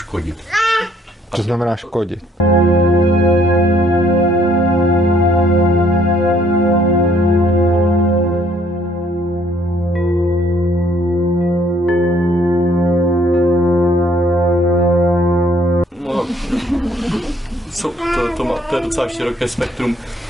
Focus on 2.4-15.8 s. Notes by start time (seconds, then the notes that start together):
Already playing: F2 F3 G#3 F4 C5 F5 G#5
8.32 F2 F3
9.95 A#4
11.88 G#4